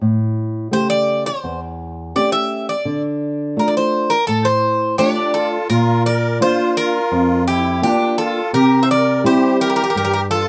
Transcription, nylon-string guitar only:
0.01 A2
0.71 C#3 A3 G4
1.44 E2
2.15 A3 C#4 G4
2.85 D3
3.56 A3 D4 F4
4.28 A2
4.99 A3 D4 F4
5.70 A#2
6.41 A#3 D4 F4
7.12 F2
7.82 A#3 D4 F4
8.53 C3
9.24 G3 C4 E4
9.95 G2

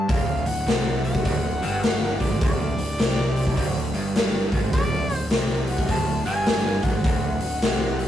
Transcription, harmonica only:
Already playing: A5
0.10 F5
0.48 F#5
1.05 F#5
2.22 D5
2.43 D5
4.73 D5
5.15 C5
5.69 F#5
5.91 A5
6.26 G#5
6.83 F#5

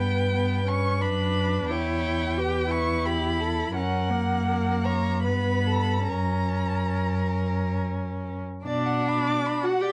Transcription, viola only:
Already playing: B3
0.35 B3
0.68 C#4
1.01 D4
1.70 E4
2.38 G4
2.71 E4
3.75 C#4
4.11 A#3
5.25 B3
6.08 C#4
8.66 D4
9.64 F#4
9.81 G4

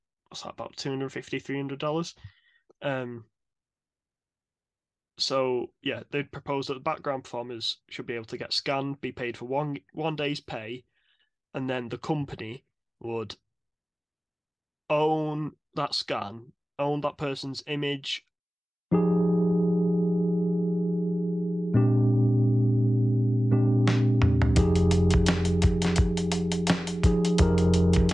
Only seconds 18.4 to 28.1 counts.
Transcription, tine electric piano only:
18.91 F3 D#4 G4 G#4
21.74 A#2 G#3 C4 D4 G4
23.51 A#2 G#3 C4 D4 G4
24.56 F3 D#4 G4 G#4
27.04 F3 D#4 G4 G#4
27.38 F3 D#4 G4 G#4 A#4

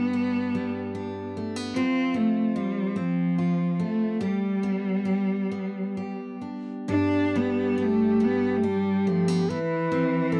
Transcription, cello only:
Already playing: B3
1.75 C4
2.16 A3
2.57 G3
2.97 F3
3.82 A3
4.24 G3
6.91 D4
7.36 B3
7.83 A3
8.24 B3
8.56 A3
8.64 G3
9.08 F3
9.49 E3

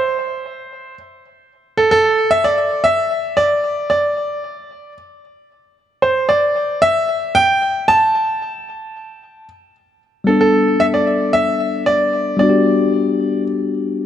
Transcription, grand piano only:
Already playing: C5
1.77 A4
1.91 A4
2.31 E5
2.44 D5
2.84 E5
3.37 D5
3.90 D5
6.02 C5
6.29 D5
6.82 E5
7.35 G5
7.88 A5
10.27 A4
10.41 A4
10.80 E5
10.94 D5
11.33 E5
11.86 D5
12.39 D5

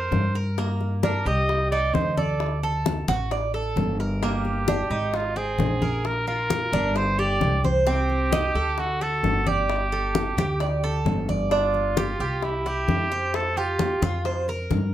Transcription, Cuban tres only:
Already playing: A#4
0.35 A#4
0.58 A#3
1.03 D4
1.26 G4
1.72 D#4
2.17 D5
2.63 A4
3.09 F#4
3.31 D5
3.54 A4
4.00 A#4
4.23 A#3
4.68 D4
4.91 D#4
5.36 C4
5.82 A#4
6.27 F4
6.73 D4
6.95 A#4
7.19 G4
7.64 C5
7.87 C4
8.32 D#4
8.55 A4
9.01 F#4
9.47 D5
9.92 A4
10.38 G4
10.61 D5
10.84 A4
11.29 D5
11.52 D4
11.97 G4
12.20 G4
12.66 E4
13.12 C5
13.57 G4
14.03 F4
14.25 C5
14.49 A#4

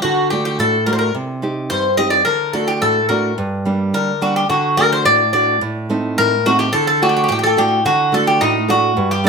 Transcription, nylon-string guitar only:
0.04 D3
0.32 A3 D4 F#4
0.59 A2
0.87 A3 D4 F#4
1.15 C3
1.42 C4 D#4 G4
1.70 G2
1.98 C4 D#4 G4
2.26 D3
2.53 A3 D4 F#4
2.82 A2
3.09 A3 D4 F#4
3.38 G2
3.65 G3 A#3 D4
3.94 D3
4.21 G3 A#3 D4
4.50 D3
4.77 A3 D4 F#4
5.05 A2
5.33 A3 D4 F#4
5.61 A2
5.90 A3 C4 D#4
6.18 A2
6.46 A3 C4 D#4
6.74 D3
7.02 A3 D4 F#4
7.30 A2
7.57 A3 D4 F#4
7.85 D3
8.12 A3 D4 F#4
8.41 A2
8.68 A3 D4 F#4
8.97 G2
9.24 G3 A#3 D4

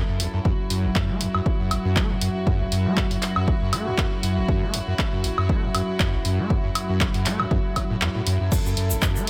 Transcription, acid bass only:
0.08 F#2
0.20 E2
0.34 F#2
0.45 F#2
0.70 F#2
0.84 F#1
0.95 F#2
1.09 A3
1.21 E2
1.35 F#2
1.60 F#2
1.71 F#1
1.85 F#2
1.96 A3
2.10 E2
2.22 F#2
2.47 F#2
2.61 F#1
2.72 F#2
2.86 A3
2.97 E2
3.11 F#2
3.36 F#2
3.48 F#1
3.61 F#2
3.73 A3
3.87 E2
3.98 F#2
4.23 F#2
4.37 F#1
4.48 F#2
4.62 A3
4.74 E2
4.87 F#2
5.13 F#2
5.24 F#1
5.38 F#2
5.49 A3
5.63 E2
5.74 F#2
6.00 F#2
6.14 F#1
6.25 F#2
6.39 A3
6.50 E2
6.64 F#2
6.89 F#2
7.00 F#1
7.14 F#2
7.26 A3
7.40 E2
7.51 F#2
7.76 F#3
7.90 A2
8.01 E2
8.15 A2
8.27 F#2
8.40 F#2
8.52 F#2
8.66 F#2
8.77 F#2
8.91 F#1
9.02 F#2
9.16 A3

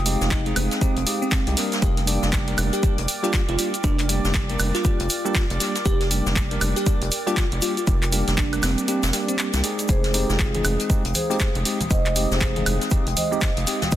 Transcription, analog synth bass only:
Already playing: F1
0.21 F1
0.56 F1
0.97 F1
1.47 C2
1.82 F1
2.23 F1
2.58 F1
2.98 F1
3.49 F1
3.84 F1
4.24 F1
4.59 F1
5.00 F1
5.50 F1
5.86 F1
6.26 F1
6.61 F1
7.02 F1
7.52 F1
7.87 F1
8.28 F1
8.63 F1
9.03 F1
9.54 C2
9.89 F1
10.29 F1
10.65 F1
11.05 F1
11.55 F1
11.91 F1
12.31 F1
12.66 F1
13.07 F1
13.57 F1
13.92 F1

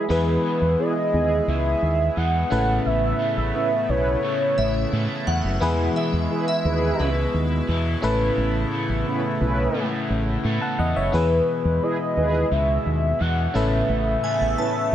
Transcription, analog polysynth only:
0.79 B3 E4 G#4
1.13 B3 E4 G#4
3.55 C#4 E4 B4
3.89 C#4 E4 B4
6.31 E4 G#4 B4
6.65 E4 G#4 B4
9.07 C#4 E4 B4
9.41 C#4 E4 B4
11.83 E4 G#4 B4
12.17 E4 G#4 B4
14.58 C#4 E4 B4

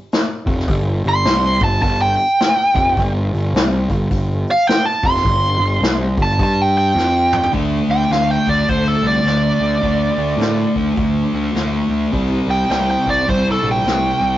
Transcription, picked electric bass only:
0.46 F1
0.68 G1
1.04 G1
1.25 C2
1.61 G1
1.83 G1
2.75 F1
2.97 G1
3.33 G1
3.54 C2
3.90 G1
4.11 G1
5.03 F1
5.25 G1
5.58 G1
5.81 C2
6.18 G1
6.38 G2
6.95 F2
7.54 D2
7.89 D2
8.10 D2
8.47 D2
8.69 D2
9.02 C2
9.24 D2
9.60 D2
9.83 D2
10.18 D2
10.37 A2
10.76 D2
10.97 D2
11.34 D2
11.55 D2
11.89 D2
12.13 C2
12.47 C2
12.69 C2
13.06 C2
13.29 C2
13.63 A#1
13.85 C2
14.21 C2

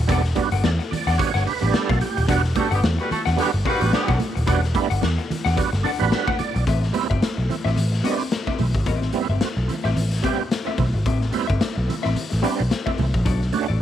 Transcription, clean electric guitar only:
0.10 D4 G4 B4 F#5
0.25 muted clean electric guitar stroke
0.37 muted clean electric guitar stroke
0.52 D4 G4 B4 F#5
0.66 muted clean electric guitar stroke
0.79 muted clean electric guitar stroke
1.07 D4 G4 B4 F#5
1.19 muted clean electric guitar stroke
1.34 D4 G4 B4 F#5
1.46 muted clean electric guitar stroke
1.62 muted clean electric guitar stroke
1.74 muted clean electric guitar stroke
1.89 D4 G4 B4 F#5
2.01 muted clean electric guitar stroke
2.17 muted clean electric guitar stroke
2.28 D4 G4 B4 F#5
2.44 muted clean electric guitar stroke
2.56 muted clean electric guitar stroke
2.71 D4 G4 B4 F#5
2.83 muted clean electric guitar stroke
2.99 muted clean electric guitar stroke
3.25 D4 G4 B4 F#5
3.54 muted clean electric guitar stroke
3.65 D4 G4 B4 F#5
3.81 muted clean electric guitar stroke
3.93 muted clean electric guitar stroke
4.08 D4 G4 B4 F#5
4.20 muted clean electric guitar stroke
4.35 muted clean electric guitar stroke
4.47 D4 G4 B4 F#5
4.63 muted clean electric guitar stroke
4.74 muted clean electric guitar stroke
4.90 D4 G4 B4 F#5
5.02 muted clean electric guitar stroke
5.18 muted clean electric guitar stroke
5.45 D4 G4 B4 F#5
5.73 muted clean electric guitar stroke
5.84 D4 G4 B4 F#5
6.00 muted clean electric guitar stroke
6.11 muted clean electric guitar stroke
6.28 D4 G4 B4 F#5
6.40 muted clean electric guitar stroke
6.55 muted clean electric guitar stroke
6.67 C4 G4 B4 E5
6.82 muted clean electric guitar stroke
6.94 muted clean electric guitar stroke
7.10 C4 G4 B4 E5
7.22 muted clean electric guitar stroke
7.37 muted clean electric guitar stroke
7.65 C4 G4 B4 E5
7.92 muted clean electric guitar stroke
8.04 C4 G4 B4 E5
8.20 muted clean electric guitar stroke
8.32 muted clean electric guitar stroke
8.47 C4 G4 B4 E5
8.60 muted clean electric guitar stroke
8.75 muted clean electric guitar stroke
8.87 C4 G4 B4 E5
9.02 muted clean electric guitar stroke
9.14 muted clean electric guitar stroke
9.30 C4 G4 B4 E5
9.42 muted clean electric guitar stroke
9.57 muted clean electric guitar stroke
9.84 C4 G4 B4 E5
10.12 muted clean electric guitar stroke
10.24 C4 G4 B4 E5
10.40 muted clean electric guitar stroke
10.52 muted clean electric guitar stroke
10.67 C4 G4 B4 E5
10.79 muted clean electric guitar stroke
10.94 muted clean electric guitar stroke
11.06 C4 G4 B4 E5
11.21 muted clean electric guitar stroke
11.32 muted clean electric guitar stroke
11.47 C4 G4 B4 E5
11.60 muted clean electric guitar stroke
11.76 muted clean electric guitar stroke
12.03 C4 G4 B4 E5
12.30 muted clean electric guitar stroke
12.43 C4 G4 B4 E5
12.58 muted clean electric guitar stroke
12.70 muted clean electric guitar stroke
12.86 C4 G4 B4 E5
12.99 muted clean electric guitar stroke
13.14 muted clean electric guitar stroke
13.25 D4 F#4 A4 D5
13.41 muted clean electric guitar stroke
13.53 muted clean electric guitar stroke
13.68 D4 F#4 A4 D5

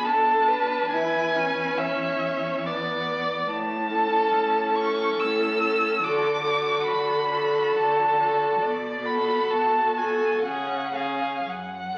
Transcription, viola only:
0.06 D4
0.93 E4
1.36 C#4
2.65 B3
3.93 C#4
4.78 C#4
5.63 C#4
6.04 F#4
6.46 F#4
7.32 F#4
8.20 F#4
9.04 F#4
9.96 F#4
10.43 C#4
10.93 C#4

